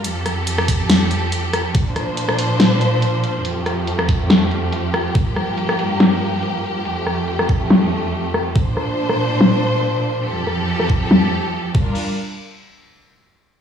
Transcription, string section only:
0.04 F2 F3 G4 A4
1.75 A#2 D4 C5
3.45 F2 A3 G4
5.15 G2 A#3
6.85 F2 A3
8.56 A#2 D4 C5
10.26 F2 F3 G4 A4
11.75 G3 D4 F4 A#4

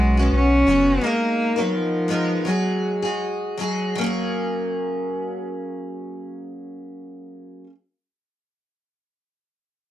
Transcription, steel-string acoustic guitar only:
Already playing: F#3 B3 C#4 F#4
0.17 B3 C#4 F#4
0.67 F#3 B3 C#4 F#4
1.01 G#3 D#4 A#4
1.56 G#3 B3 D#4 A#4
2.08 G#3 B3 D#4 A#4
2.45 F#3 G#3 F#4 G#4
3.03 G#3 F#4 G#4
3.57 F#3 G#3 F#4 G#4
3.96 F#3 A#3
4.01 C#4 G#4

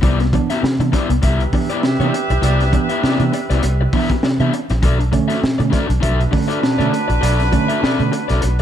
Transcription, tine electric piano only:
0.03 C3
0.33 E3 B3 D4
0.50 B3 D4
0.63 C3
0.80 E3 B3 D4
0.94 B3 D4
1.24 B3 D4
1.40 C3
1.53 E3 B3 D4
1.83 C3
2.00 E3 B3 D4
2.13 B3 D4
2.43 C3
2.73 E3 B3 D4
3.03 C3
3.20 E3 B3 D4
3.33 B3 D4
3.63 B3 D4
3.80 C3
3.93 E3 B3 D4
4.23 C3
4.40 E3 B3 D4
4.53 B3 D4
4.83 B2
5.12 D3 A3 C#4
5.29 A3 C#4
5.44 B2
5.60 D3 A3 C#4
5.73 A3 C#4
6.03 A3 C#4
6.20 B2
6.33 D3 A3 C#4
6.63 B2
6.80 D3 A3 C#4
6.93 A3 C#4
7.23 B2
7.53 D3 A3 C#4
7.71 A3 C#4
7.83 B2
8.00 D3 A3 C#4
8.13 A3 C#4
8.43 A3 C#4

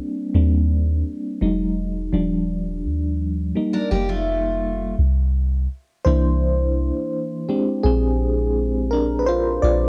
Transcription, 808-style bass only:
0.34 D#2
1.42 E1
2.13 D#1
2.84 D#2
3.92 F1
4.99 C2
6.06 C2
7.84 A#1
9.63 A#1

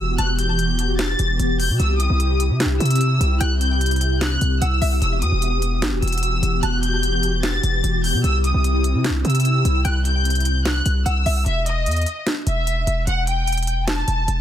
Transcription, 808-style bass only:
0.00 E1
0.19 E1
1.19 E1
1.39 E1
1.70 B2
1.80 C2
2.10 C2
2.50 C3
2.65 C2
2.80 C3
3.21 C2
3.41 C2
4.41 C2
4.62 C2
4.82 C2
5.02 E1
5.22 E2
5.32 E1
5.82 G1
5.92 E1
6.02 E1
6.43 E1
6.63 E1
7.63 E1
7.84 E1
8.14 B2
8.24 C2
8.54 C2
8.95 C3
9.10 C2
9.25 C3
9.65 C2
9.85 C2
10.86 C2
11.06 C2
11.26 C2
11.46 E1
11.86 E2
12.47 E1
12.87 E1
13.07 E1
14.08 E1
14.28 E1

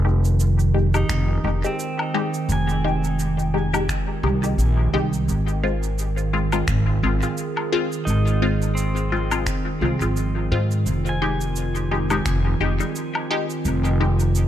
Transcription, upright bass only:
Already playing: F1
1.09 F1
1.44 F1
2.49 F1
4.23 C2
4.58 A#1
4.93 C2
5.28 G#1
6.68 G#1
7.03 G#1
8.07 G#1
9.81 C2
10.01 G#1
10.52 G#2
10.86 F1
12.26 F1
12.60 F1
13.65 F1

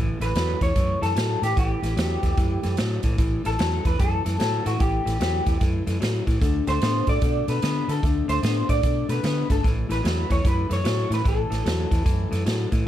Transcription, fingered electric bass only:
Already playing: A1
0.20 A1
0.35 E2
0.61 E2
0.76 F#2
1.02 F#2
1.16 A2
1.42 A2
1.57 A1
1.82 A1
1.97 E2
2.23 E2
2.38 F#2
2.65 F#2
2.80 A2
3.04 A2
3.19 A1
3.46 A1
3.60 E2
3.85 E2
4.00 F#2
4.26 F#2
4.40 A2
4.66 A2
4.80 A1
5.06 A1
5.21 E2
5.47 E2
5.61 F#2
5.87 F#2
6.02 A2
6.27 A2
6.42 D2
6.67 D2
6.82 A2
7.08 A2
7.22 B2
7.48 B2
7.63 D3
7.88 D3
8.03 D2
8.28 D2
8.43 A2
8.69 A2
8.84 B2
9.09 B2
9.24 D3
9.50 G1
9.64 A1
9.90 A1
10.05 E2
10.30 E2
10.45 F#2
10.71 F#2
10.85 A2
11.10 A2
11.26 A1
11.50 A1
11.66 E2
11.92 E2
12.06 F#2
12.32 F#2
12.46 A2
12.72 A2

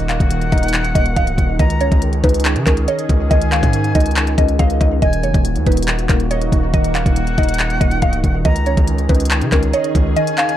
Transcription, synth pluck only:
0.09 F5
0.52 D#5
0.95 D#5
1.16 F5
1.59 D#5
1.81 C#5
2.24 B4
2.66 A#4
2.88 C#5
3.31 D#5
3.52 F5
3.95 D#5
4.38 D#5
4.59 F5
4.81 D#5
5.02 D#5
5.24 C#5
5.67 B4
6.09 A#4
6.31 C#5
6.74 D#5
6.95 F5
7.38 D#5
7.81 D#5
8.02 F5
8.45 D#5
8.67 C#5
9.09 B4
9.52 A#4
9.74 C#5
10.16 D#5
10.38 F5

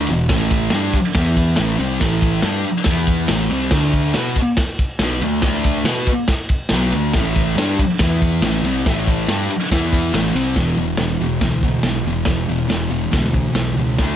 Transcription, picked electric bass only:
0.09 E1
0.29 A1
0.72 G2
1.15 E2
1.58 A1
1.79 C2
2.01 A1
2.44 G2
2.86 E2
3.29 A1
3.51 C2
3.72 D2
4.15 B2
4.99 B1
5.21 D2
5.43 D2
5.84 B2
6.71 B1
6.93 D2
7.15 A1
7.56 G2
8.00 E2
8.41 A1
8.63 C2
8.86 A1
9.28 G2
9.72 E2
10.13 A1
10.34 C2
10.56 E1
10.76 E1
10.98 E1
11.20 E1
11.42 D2
11.83 B1
12.05 E1
12.27 E1
12.48 E1
12.69 E1
12.90 E1
13.14 D2
13.55 B1
13.76 C#2
13.99 D2

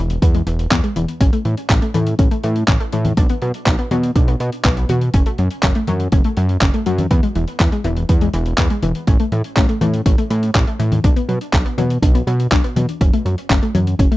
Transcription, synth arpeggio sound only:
0.22 B3
0.35 G#3
0.47 E3
0.71 B3
0.84 G#3
0.96 E3
1.21 C#4
1.33 A3
1.45 E3
1.70 C#4
1.82 A3
1.94 E3
2.19 C#4
2.31 A3
2.44 E3
2.68 C#4
2.80 A3
2.93 E3
3.17 D4
3.30 B3
3.42 F#3
3.66 D4
3.79 B3
3.91 F#3
4.16 D4
4.28 B3
4.40 B3
4.65 B3
4.77 B3
4.90 F#4
5.14 C#4
5.26 A3
5.39 F#3
5.63 C#4
5.76 A3
5.88 F#3
6.13 C#4
6.25 A3
6.37 F#3
6.62 C#4
6.74 A3
6.86 F#3
7.11 B3
7.23 G#3
7.36 E3
7.60 B3
7.72 G#3
7.85 E3
8.09 B3
8.22 G#3
8.34 E3
8.58 B3
8.71 G#3
8.83 E3
9.08 C#4
9.20 A3
9.32 E3
9.57 C#4
9.69 A3
9.81 E3
10.06 C#4
10.18 A3
10.30 E3
10.55 C#4
10.67 A3
10.80 E3
11.04 D4
11.16 B3
11.29 F#3
11.53 D4
11.66 B3
11.78 F#3
12.03 D4
12.15 B3
12.27 F#3
12.52 D4
12.64 B3
12.77 F#3
13.01 C#4
13.13 A3
13.26 F#3
13.50 C#4
13.62 A3
13.75 F#3
13.99 C#4
14.12 A3

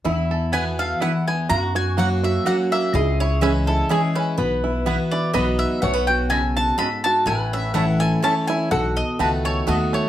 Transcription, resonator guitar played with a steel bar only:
0.04 E4
1.50 F#4
2.50 E4
2.95 G#4
4.38 B4
5.34 B4
5.83 C#5
7.27 B4
8.27 A4
8.72 A4

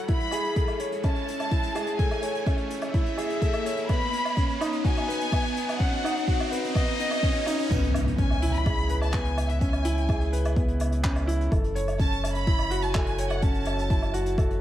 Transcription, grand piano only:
Already playing: C#4 E4 F#4 A4 C#5
0.08 E4
0.32 G#4
0.56 A4
0.80 C#5
1.04 C#4
1.51 E4
1.75 G#4
1.99 A4
2.22 C#5
2.46 C#4
2.94 E4
3.18 G#4
3.42 A4
3.66 C#5
3.89 B3
4.37 C#4
4.61 D#4
4.84 F#4
5.08 B4
5.32 B3
5.80 C#4
6.04 D#4
6.28 F#4
6.51 B4
6.75 B3
7.23 C#4
7.47 D#4
7.71 B3
8.18 C#4
8.42 E4
8.66 G#4
8.90 B4
9.13 B3
9.62 C#4
9.85 E4
10.09 G#4
10.33 B4
10.56 B3
11.04 C#4
11.27 E4
11.51 A4
11.75 C#5
11.99 C#4
12.47 E4
12.71 F#4
12.95 A4
13.19 C#5
13.43 C#4
13.90 E4
14.14 F#4
14.38 A4

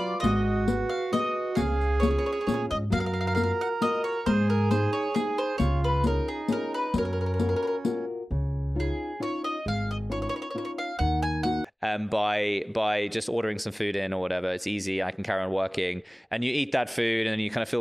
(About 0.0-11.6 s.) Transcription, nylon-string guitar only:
Already playing: F#3 B4 D5
0.23 G#3
0.67 F#4 G#4 B4
1.12 F#4 G#4 B4
1.56 C#3
2.02 C#4 F4 G#4
2.47 C#4 F4 G#4
2.90 F#3
3.35 F4 F#4 A#4
3.81 F4 F#4 A#4
4.27 G#3
4.71 D#4 G#4 C5
5.16 D#4 G#4 C5
5.59 C#3
6.04 C#4 F4 G#4
6.49 C#4 F4 G#4
6.95 F#3
7.40 F4 F#4 A#4
7.85 F4 F#4 A#4
8.31 C#3
8.75 C#4 D#4 F4
9.20 C#4 D#4 F4
9.66 G#3
10.10 C#4 D#4 F4
10.55 C#4 D#4 F4
11.00 D#3
11.44 A#3 D#4 F#4

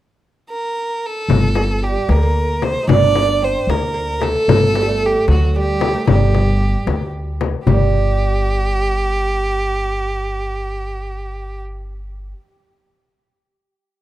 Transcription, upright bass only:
1.28 G1
2.09 D2
2.88 G1
3.67 D2
4.48 G1
5.28 D2
6.08 G1
6.87 D2
7.67 G1

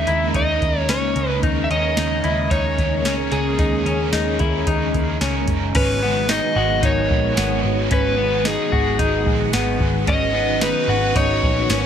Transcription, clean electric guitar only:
0.07 E4
0.34 D#4
0.89 C#4
1.43 D#4
1.71 C#4
1.98 D#4
2.24 E4
2.51 D#4
3.05 C#4
3.59 D#4
3.86 C#4
4.13 D#4
4.40 E4
4.67 D#4
5.21 C#4
5.75 C#4
6.03 B3
6.29 D#4
6.56 F#4
6.83 D#4
7.37 B3
7.91 C#4
8.18 B3
8.45 D#4
8.72 F#4
8.99 D#4
9.53 B3
10.08 C#4
10.35 B3
10.62 D#4
10.89 F#4
11.16 D#4
11.70 C#4

